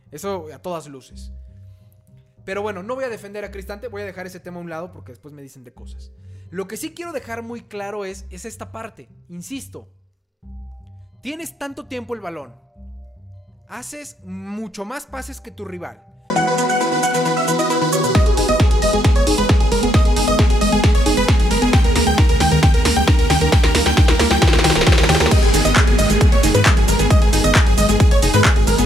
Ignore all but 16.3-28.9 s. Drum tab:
CC |--------------------------------|--------------------------------|--------------------------------|--------------------------------|
HH |--------------------------------|x-x-o-x-x-x-o-x-x-x-o-x-x-x-o-x-|x-x-o-x-x-x-o-x-x-x-o-x-x-x-o-x-|x-x-o-x-x-x-o-x-x-x-o-x-x-x-o-x-|
SH |x---x-x-x---x-x-x---x-x-x---x-x-|--------------------------------|--------------------------------|--------------------------------|
CP |--------------------------------|--------------------------------|--------------------------------|--------------------------------|
SD |--------------------------------|o-------o-------o-------o-------|o-------o-------o-------o-------|o---o---o---o---o---o---o---o---|
BD |--------------------------------|o-------o-------o-------o-------|o-------o-------o-------o-------|o-------o-------o-------o-------|

CC |--------------------------------|x-------------------------------|--------------------------------|
HH |x-x-o-x-x-x-o-x-x-x-o-x-x-x-o-x-|x-x-o-x-x-x-o-x-x-x-o-x-x-x-o-x-|x-x-o-x-x-x-o-x-x-x-o-x-x-x-o-x-|
SH |--------------------------------|x---x-x-x---x-x-x---x-x-x---x-x-|x---x-x-x---x-x-x---x-x-x---x-x-|
CP |--------------------------------|--------x---------------x-------|--------x---------------x-------|
SD |o-o-o-o-o-o-o-o-oooooooooooooooo|--------------------------------|--------------------------------|
BD |o-------o-------o-------o-------|o-------o-------o-------o-------|o-------o-------o-------o-------|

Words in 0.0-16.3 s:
Eso a todas luces. Pero bueno, no voy a defender a Cristante, voy a dejar ese tema a un lado porque después me dicen de cosas. Lo que sí quiero dejar muy claro es, es esta parte. Insisto, tienes tanto tiempo el balón, haces mucho más pases que tu rival.